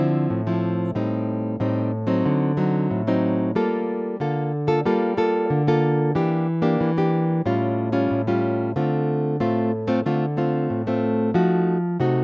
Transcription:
Already playing: D3 F3 C4 E4
0.30 A2
0.47 F3 C4 E4
0.95 A2 G3 C4 D#4
1.60 A2 G3 C4 D#4
2.07 F#3 C4 D#4
2.26 D3
2.57 F#3 C4 D#4
2.91 A2
3.07 F#3 C4 D#4
3.55 G3 A#3 F4 A4
4.20 D3 A#3 F4 A4
4.67 A#3 F4 A4
4.85 G3 A#3 F4 A4
5.17 A#3 F4 A4
5.50 D3
5.67 A#3 F4 A4
6.15 E3 A#3 D4 G4
6.62 A#3 D4 G4
6.81 E3
6.97 A#3 D4 G4
7.46 A2 G3 C#4 F4
7.92 G3 C#4 F4
8.11 A2
8.27 G3 C#4 F4
8.76 D3 A3 C4 F4
9.40 A2 A3 C4 F4
9.88 A3 C4 F4
10.06 D3 A3 C4 F4
10.37 A3 C4 F4
10.70 A2
10.87 A3 C4 F4
11.34 F3 A3 D#4 F#4
12.00 C3 A3 D#4 F#4

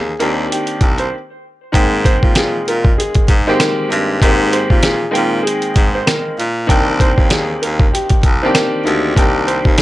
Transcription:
Already playing: D#2 G#4
0.19 D#2 D#3 A#3 C4 D4 G4 A#4, closed hi-hat
0.51 G4, closed hi-hat
0.67 closed hi-hat
0.81 C2, kick, closed hi-hat
0.98 C5, closed hi-hat
1.72 G#2 D#3 G#3 A#3 C4 G5, kick, closed hi-hat
2.05 C5, kick, closed hi-hat
2.23 A#2, kick
2.35 G#4, snare, closed hi-hat
2.68 A#2 A#4, closed hi-hat
2.85 kick
2.98 G#4, closed hi-hat
3.15 kick, closed hi-hat
3.28 G#2, kick, closed hi-hat
3.47 D#3 G#3 A#3 C4 G4 C5
3.60 A#4, snare, closed hi-hat
3.89 G2 D#3 G#3 A#3 C4 G4, closed hi-hat
4.22 G#2 D#3 G#3 A#3 C4 G4, kick, closed hi-hat
4.53 C5, closed hi-hat
4.70 A#2, kick
4.83 G#4, snare, closed hi-hat
5.11 D#3 G#3 A#3 C4 G5
5.15 A#2 A#4, closed hi-hat
5.43 G#4
5.47 closed hi-hat
5.62 closed hi-hat
5.76 G#2, kick, closed hi-hat
5.95 C5
6.07 A#4, snare, closed hi-hat
6.39 A#2, closed hi-hat
6.67 C2 D#3 A#3 C4 D4 G5, kick, closed hi-hat
7.00 C5, kick, closed hi-hat
7.18 D#2, kick
7.30 G#4, snare, closed hi-hat
7.62 D#2 A#4, closed hi-hat
7.80 kick
7.93 G4, closed hi-hat
8.09 kick, closed hi-hat
8.23 C2, kick, closed hi-hat
8.42 D#3 A#3 C4 D4 G4 C5
8.55 A#4, snare, closed hi-hat
8.84 D2 D#3 A#3 C4 D4 G4, closed hi-hat
9.16 C2 D#3 A#3 C4 D4 G4, kick, closed hi-hat
9.47 C5, closed hi-hat
9.65 D#2, kick
9.78 G#4, snare, closed hi-hat

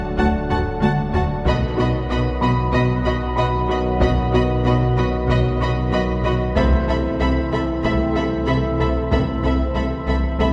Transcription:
Already playing: D1 D3 F#3 A3 D4 F#4 A4 D5
0.17 D2 D3 F#4 F#5 A5, taiko
0.49 D2 F#4 F#5 A5, taiko low-mid
0.81 D2 D3 A3 F#4 F#5 A5, taiko high
1.13 D2 F#4 F#5 A5, taiko low
1.45 B1 B2 D#3 F#3 B3 F#4 B4 D#5 B5, taiko
1.77 B1 B2 D#4 F#4 D#5 B5
2.09 B1 B2 F#4 D#5 B5
2.41 B1 B2 F#4 D#5 B5
2.72 B1 B2 B3 F#4 D#5 B5, taiko
3.05 B1 B2 F#4 D#5 B5
3.36 B1 B2 B3 F#4 D#5 B5
3.68 B1 B2 F#4 D#5 B5
4.00 B1 B2 B3 F#4 D#5 B5, taiko
4.32 B1 B2 D#4 F#4 D#5 B5
4.65 B1 B2 F#4 D#5 B5
4.96 B1 B2 F#4 D#5 B5
5.28 B1 B2 B3 F#4 D#5 B5, taiko
5.59 B1 B2 F#4 D#5 B5
5.91 B1 B2 B3 F#4 D#5 B5
6.24 B1 B2 F#4 D#5 B5
6.55 C2 C3 E3 A3 C4 E4 A4 C5 E5 B5, taiko
6.87 C2 C3 C4 A4 E5 B5
7.19 C2 C3 A4 E5 B5
7.51 C2 C3 A4 E5 B5
7.82 C2 C3 A3 A4 E5 B5, taiko
8.15 C2 C3 A4 E5 B5
8.47 C2 C3 E4 A4 E5 B5
8.79 C2 C3 A4 E5 B5
9.11 C2 C3 A3 A4 E5 B5, taiko
9.43 C2 C3 C4 A4 E5 B5
9.75 C2 C3 A4 E5 B5
10.06 C2 C3 A4 E5 B5
10.38 C2 C3 A3 A4 E5 B5, taiko

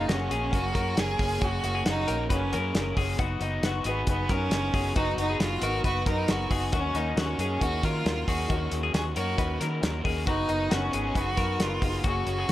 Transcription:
Already playing: A#3 C#4 D#4 F#4 G#4
0.08 F#1 F#3 A#3 C#4 F#4 G#4, snare, closed hi-hat
0.29 A#1 A#3 C#4 F#4 G#4, closed hi-hat
0.33 A#3
0.51 F#1 F#3 A#3 C#4 F#4 A#4, kick, closed hi-hat
0.55 G#4
0.72 F#2 A#3 C#4 F#4 G#4 A#4, kick, closed hi-hat
0.77 A#3
0.95 F#1 F#3 A#3 C#4 F#4 G#4, snare, closed hi-hat
0.99 G#4
1.18 F#1 A#3 C#4 F#4 G#4 A#4, kick, open hi-hat
1.40 F#1 F#3 A#3 C#4 F#4 G#4, kick, closed hi-hat
1.44 F#4
1.62 F#1 A#3 C#4 F#4 G#4, closed hi-hat
1.75 G#4
1.85 F#1 F#3 A#3 C#4 F#4 G#4 A#4, snare, closed hi-hat
1.89 D#4
2.07 A#1 A#3 C#4 F#4 G#4 A#4, closed hi-hat
2.29 F#1 F#3 A#3 C#4 F#4 G#4 B4, kick, closed hi-hat
2.52 F#2 A#3 C#4 F#4 G#4 A#4, closed hi-hat
2.74 F#1 F#3 A#3 C#4 F#4 G#4, snare, closed hi-hat
2.96 F#1 A#3 C#4 F#4 G#4, kick, open hi-hat
3.18 F#1 F#3 B3 D#4 F#4 B4, kick, closed hi-hat
3.40 F#1 B3 D#4 F#4 B4, closed hi-hat
3.63 F#1 F#3 B3 D#4 F#4 B4, snare, closed hi-hat
3.84 G#1 B3 D#4 F#4 G#4 B4, closed hi-hat
4.07 F#1 F#3 B3 D#4 F#4 B4, kick, closed hi-hat
4.29 F#2 B3 C#4 D#4 F#4 A#4 B4, kick, snare, closed hi-hat
4.51 F#1 F#3 B3 D#4 F#4 A#4, snare, closed hi-hat
4.73 F#1 B3 D#4 F#4 G#4 C#5, kick, open hi-hat
4.95 F#1 F#3 B3 D#4 F#4 B4, kick, closed hi-hat
5.17 F#1 B3 D#4 F#4 B4, closed hi-hat
5.30 G#4
5.40 F#1 F#3 B3 D#4 F4 F#4 G#4, snare, closed hi-hat
5.60 G#1 B3 D#4 F#4 A#4 B4, closed hi-hat
5.65 B3
5.84 F#1 F#3 B3 D#4 F#4 B4, kick, closed hi-hat
6.05 F#2 B3 D#4 F#4 A#4 B4, kick, snare, closed hi-hat
6.10 B3
6.27 F#1 F#3 B3 D#4 F#4 G#4, snare, closed hi-hat
6.49 F#1 B3 D#4 F#4 G#4 B4, kick, open hi-hat
6.53 B3
6.71 D#2 D#3 A#3 C#4 D#4 F#4 A#4, kick, closed hi-hat
6.75 C#4
6.94 D#2 C#4 D#4 F#4 A#4, closed hi-hat
6.98 A#3
7.15 D#2 D#3 A#3 C#4 D#4 F#4 A#4, snare, closed hi-hat
7.38 F#2 A#3 C#4 D#4 F#4 G#4 A#4, closed hi-hat
7.59 D#2 D#3 A#3 C#4 D#4 F#4 A#4, kick, closed hi-hat
7.63 F#4
7.82 D#3 C#4 D#4 F4 F#4 A#4 C#5, kick, snare, closed hi-hat
7.86 A#3
8.04 D#2 D#3 A#3 C#4 D#4 F#4 A#4, snare, closed hi-hat
8.27 D#2 A#3 C#4 D#4 F#4 G#4 A#4, kick, open hi-hat
8.49 D#2 D#3 A#3 C#4 D#4 F#4 A#4, kick, closed hi-hat
8.71 D#2 A#3 C#4 D#4 F#4 G#4, closed hi-hat
8.83 G#4
8.93 D#2 D#3 A#3 C#4 D#4 F#4 G#4 A#4, snare, closed hi-hat
9.15 F#2 C#4 D#4 F#4 A#4 C#5, closed hi-hat
9.19 A#3
9.37 D#2 D#3 A#3 C#4 D#4 F#4 A#4 B4, kick, closed hi-hat
9.60 D#3 A#3 C#4 D#4 F#4 A#4, snare, closed hi-hat
9.81 D#2 D#3 A#3 C#4 D#4 F#4 A#4, snare, closed hi-hat
10.04 D#2 A#3 C#4 D#4 F#4 G#4 A#4, kick, open hi-hat
10.25 F#1 F#3 B3 D#4 F#4 B4, kick, closed hi-hat
10.47 F#1 B3 D#4 F#4 A#4, closed hi-hat
10.69 F#1 F#3 B3 C#4 D#4 F#4 A#4, snare, closed hi-hat
10.92 G#1 B3 D#4 F#4 G#4, closed hi-hat
11.14 F#1 F#3 B3 D#4 F#4 B4, kick, closed hi-hat
11.18 F#4
11.36 F#2 B3 D#4 F#4 A#4 B4, kick, snare, closed hi-hat
11.58 F#1 F#3 B3 D#4 F4 F#4 B4, snare, closed hi-hat
11.80 F#1 B3 D#4 F#4 G#4 A#4, kick, open hi-hat
12.03 F#1 F#3 A#3 C#4 F#4 G#4, kick, closed hi-hat
12.07 F#4
12.25 F#1 A#3 C#4 F#4 G#4, closed hi-hat
12.38 G#4
12.47 F#1 F#3 A#3 C#4

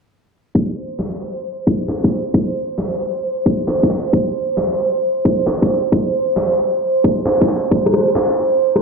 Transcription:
0.55 C5, kick
1.00 clap
1.67 kick
1.89 clap
2.04 kick
2.34 kick
2.79 clap
3.46 kick
3.68 clap
3.83 kick
3.91 clap
4.13 kick
4.58 clap
5.25 kick
5.47 clap
5.62 kick
5.92 kick
6.37 clap
7.04 kick
7.26 clap
7.41 kick
7.49 clap
7.71 C5, kick
7.86 cross-stick
7.94 cross-stick
8.16 clap
8.76 cross-stick

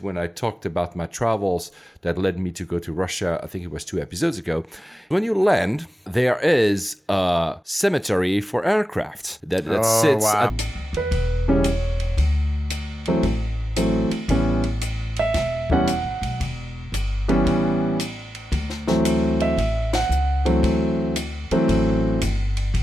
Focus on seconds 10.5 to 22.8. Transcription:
Already playing: A1
10.59 hi-hat pedal, ride
10.75 C#2
10.93 E2 B4, ride
11.11 E1, kick, ride
11.48 C#3 E3 G3 C#4 C#5
11.64 hi-hat pedal, ride
12.00 ride
12.17 D2, kick, ride
12.70 hi-hat pedal, ride
13.05 E3 F#3 A3 C4, ride
13.23 A1, kick, ride
13.76 E3 F#3 A3 C4, hi-hat pedal, ride
14.11 muted upright bass stroke, ride
14.28 A1 E3 G3 B3 C#4, kick, ride
14.63 ride
14.81 hi-hat pedal, ride
15.16 E5, ride
15.34 E1, kick, snare, ride
15.70 E3 G3 B3 C#4 F#5, kick
15.87 hi-hat pedal, ride
16.04 A1
16.22 B1, ride
16.40 E1, kick, ride
16.92 G1, hi-hat pedal, ride
17.28 E3 G3 B3 C#4, ride
17.46 A1, kick, ride
18.00 hi-hat pedal, ride
18.35 ride
18.52 D2, kick, ride
18.70 snare
18.87 E3 F#3 A3 C4, snare
19.05 hi-hat pedal, ride
19.40 E5, ride
19.57 A1, kick, ride
19.93 F#5, snare, ride
20.09 C#2, hi-hat pedal
20.45 E3 F#3 A3 C4, ride
20.63 D2, kick, ride
21.16 hi-hat pedal, ride
21.51 E3 F#3 A3 C4, muted upright bass stroke, ride
21.68 A1, kick, ride
22.21 G1, hi-hat pedal, ride
22.57 ride
22.74 A1, kick, ride

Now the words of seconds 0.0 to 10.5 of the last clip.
when I talked about my travels that led me to go to Russia, I think it was two episodes ago. When you land, there is a cemetery for aircraft that, that Oh, sits wow, at